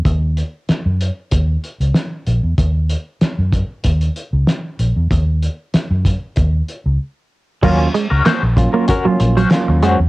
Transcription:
<<
  \new Staff \with { instrumentName = "Clean electric guitar" } { \time 4/4 \key ees \dorian \tempo 4 = 95 r1 | r1 | r1 | <des' ges' bes'>16 r8 <des' ges' bes'>16 <des' ges' c''>16 r8 <des' ges' bes'>16 <des' ges' bes'>16 r8 <des' ges' c''>16 r8 <des' ges' c''>16 r16 | }
  \new Staff \with { instrumentName = "Tine electric piano" } { \time 4/4 \key ees \dorian r1 | r1 | r1 | <ges bes des' f'>16 r16 f'16 r8. <ges bes des' f'>16 <ges bes des' f'>16 des'16 <ges bes des' f'>8 r16 <ges bes des' f'>8. r16 | }
  \new Staff \with { instrumentName = "Clean electric guitar" } { \clef bass \time 4/4 \key ees \dorian r1 | r1 | r1 | ges16 r16 aes16 r16 bes16 r8 bes16 r16 ges16 r16 ges16 r8 aes16 r16 | }
  \new Staff \with { instrumentName = "Fingered electric bass" } { \clef bass \time 4/4 \key ees \dorian ees,8. r8 ges,8 r16 ees,8 r16 des,16 r8 bes,,16 fes,16 | ees,8. r8 ges,8 r16 ees,8 r16 des,16 r8 bes,,16 fes,16 | ees,8. r8 ges,8 r16 ees,8 r16 des,16 r4 | ees,8 r16 des,16 r16 bes,,8 r8. bes,,8 r16 ees,16 f,16 fes,16 | }
  \new DrumStaff \with { instrumentName = "Drums" } \drummode { \time 4/4 <hh bd>8 hh8 <hh sn>8 hh8 <hh bd>8 hh16 hh16 <hh sn>8 hh8 | <hh bd>8 hh8 <hh sn>8 <hh bd>8 <hh bd>16 hh16 hh8 <hh sn>8 hh8 | <hh bd>8 hh8 <hh sn>8 <hh bd>8 <hh bd>8 hh8 r4 | <cymc bd>8 hh8 <hc hh sn>8 <hh bd>8 <hh bd>8 hh16 hh16 <hc hh sn>8 hh8 | }
>>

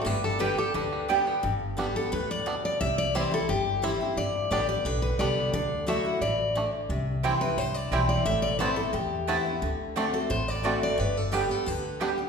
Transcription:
<<
  \new Staff \with { instrumentName = "Steel-string acoustic guitar" } { \time 4/4 \key g \major \tempo 4 = 176 b'8 a'8 b'8 a'8 b'4 r4 | r4. a'8 b'8 d''4 d''8 | e''8 d''8 c''8 a'8 g'4 e''4 | d''4 d''8 d''8 b'8 b'8 d''4 |
d''4 e''4 d''4. r8 | r4. b'8 c''8 d''4 d''8 | e''8 d''8 c''8 a'8 g'4. r8 | r4. a'8 c''8 d''4 d''8 |
b'8 a'8 b'8 a'8 b'4 r4 | }
  \new Staff \with { instrumentName = "Mandolin" } { \time 4/4 \key g \major r4 <b g' d'' g''>16 r4. r16 <b g' d'' g''>16 r8. | r1 | r1 | r1 |
r1 | r4 <c' e' c'' g''>16 r4. r16 <c' e' c'' g''>16 r8. | r4 <b e' c'' a''>16 r4. r16 <b e' c'' a''>16 r8. | r4 <c' fis' d'' a''>16 r4. r16 <c' fis' d'' a''>16 r8. |
r4 <b g' d'' g''>16 r4. r16 <b g' d'' g''>16 r8. | }
  \new Staff \with { instrumentName = "Five-string banjo" } { \time 4/4 \key g \major g8 d'8 g8 g'8 d'8 g8 b8 g8 | r4 <g b d'>8 r4. <g b d'>8 r8 | r4 <g c' e'>8 r4. <g c' e'>8 r8 | r4 <g b d'>8 r4. <g b d'>8 r8 |
r4 <a d'>8 r4. <a d'>8 r8 | r4 <g c' e'>8 r4. <g c' e'>8 r8 | r4 <a b e'>8 r4. <a b e'>8 r8 | r4 <a c' d'>8 r4. <a c' d'>8 r8 |
r4 <g b d'>8 r4. <g b d'>8 r8 | }
  \new Staff \with { instrumentName = "Steel-string acoustic guitar" } { \time 4/4 \key g \major << { r4 <d g b g'>8 <b g'>8 r4 <d g b g'>8 <b g'>8 | r4 <d g b g'>8 <b g'>8 r2 | r4 <e g c' e'>8 <c' e'>8 r4 <e g c' e'>8 <c' e'>8 | r4 <d g b g'>8 <b g'>8 r4 <d g b g'>4 |
r4 <fis a e' fis'>8 <e' fis'>8 r2 | r4 <e g c' e'>8 <c' e'>8 r4 <e g c' e'>4 | r4 <e b c' e'>8 <b e'>8 r4 <e b c' e'>8 <b e'>8 | r4 <d a c' fis'>8 <c' fis'>8 r4 <d a c' fis'>4 |
r4 <d g b g'>8 <b g'>8 r4 <d g b g'>8 <b g'>8 | } \\ { g,2 d2 | g,2 a,4 b,4 | c2 g,2 | g,2 d2 |
d2 e4 d4 | c2 g,2 | a,2 e,2 | d2 a,2 |
g,2 d2 | } >> }
  \new Staff \with { instrumentName = "Upright bass" } { \clef bass \time 4/4 \key g \major g,,2 d,2 | g,,2 d,2 | c,2 g,,2 | g,,4 a,,4 b,,4 c,4 |
d,2 a,,2 | c,2 c,4 b,,4 | a,,2 e,2 | d,2 a,,2 |
g,,2 d,2 | }
>>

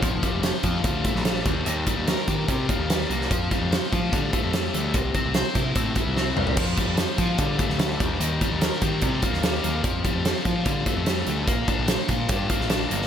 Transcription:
<<
  \new Staff \with { instrumentName = "Overdriven electric guitar" } { \time 4/4 \key f \major \tempo 4 = 147 f8 g8 c''8 f'8 g8 a8 g8 ees8 | ees8 g8 bes'8 g'8 g8 bes8 g8 bes8 | f8 g8 c''8 f'8 g8 a8 g8 a8 | c8 c'8 c''8 e'8 c'8 g8 c'8 g8 |
f8 g8 c''8 f'8 g8 a8 g8 ees8 | ees8 g8 bes'8 g'8 g8 bes8 g8 bes8 | f8 g8 c''8 f'8 g8 a8 g8 a8 | bes8 d'8 c''8 f'8 d'8 bes8 d'8 bes8 | }
  \new Staff \with { instrumentName = "Picked electric bass" } { \clef bass \time 4/4 \key f \major f,,8 r16 f,,8 r16 f,8 d,8 r16 bes,,8. ees,8 | ees,8 r16 ees,8 r16 ees8 c8 r16 ees,8. c,8 | f,8 r16 f,8 r16 f8 d8 r16 f,8. d,8 | c,8 r16 c,8 r16 c8 a,8 r16 c,8. c,8 |
f,8 r16 f,8 r16 f8 d8 r16 d,8. ees,8 | ees,8 r16 ees,8 r16 ees8 c8 r16 ees,8. ees,8 | f,8 r16 f,8 r16 f8 d8 r16 f,8. d,8 | bes,,8 r16 bes,,8 r16 bes,8 g,8 r16 bes,,8. g,,8 | }
  \new DrumStaff \with { instrumentName = "Drums" } \drummode { \time 4/4 <hh bd>8 <hh bd>8 <hh sn>8 <hh bd>8 <hh bd>8 <hh bd>16 sn16 <hh sn>8 <hh bd>8 | hh8 <hh bd>8 <hh sn>8 <hh bd>8 <hh bd>8 <hh bd>8 <hh sn>8 hh16 sn16 | <hh bd>8 <hh bd>8 <hh sn>8 <hh bd>8 <hh bd>8 <hh bd>8 <hh sn>8 hh8 | <hh bd>8 <hh bd>8 <hh sn>8 <hh bd>8 <hh bd>8 <hh bd>8 sn8 toml16 tomfh16 |
<cymc bd>8 <hh bd>8 <hh sn>8 <hh bd>8 <hh bd>8 <hh bd>16 sn16 <hh sn>8 <hh bd>8 | hh8 <hh bd>8 <hh sn>8 <hh bd>8 <hh bd>8 <hh bd>16 sn16 <hh sn>8 hh8 | <hh bd>8 <hh bd>8 <hh sn>8 <hh bd>8 <hh bd>8 <hh bd>8 <hh sn>8 hh8 | <hh bd>8 <hh bd>8 <hh sn>8 <hh bd>8 <hh bd>8 <hh bd>16 sn16 <hh sn>8 hh16 sn16 | }
>>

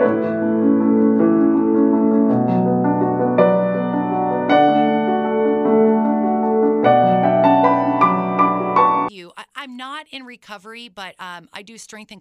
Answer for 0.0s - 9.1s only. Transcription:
\new Staff \with { instrumentName = "Upright piano" } { \time 6/8 \key b \minor \tempo 4. = 53 << { <e' b'>4. r4. | r4. <b' d''>4. | <d'' fis''>2 r4 | <d'' fis''>8 <e'' g''>16 <fis'' a''>16 <g'' b''>8 <b'' d'''>8 <b'' d'''>8 <a'' cis'''>8 | } \\ { a,16 e16 a16 cis'16 a16 cis'16 e16 cis'16 a16 cis'16 a16 cis'16 | b,16 fis16 b16 d'16 fis'16 b16 fis16 fis'16 b16 d'16 fis'16 b16 | d16 a16 d'16 fis'16 a'16 d'16 a16 a'16 d'16 fis'16 a'16 d'16 | b,16 fis16 d'16 cis'16 b'16 d'16 fis8 d'16 fis'16 b'16 d'16 | } >> }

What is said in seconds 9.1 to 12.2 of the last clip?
you. I, am not in recovery, but um, I do strength and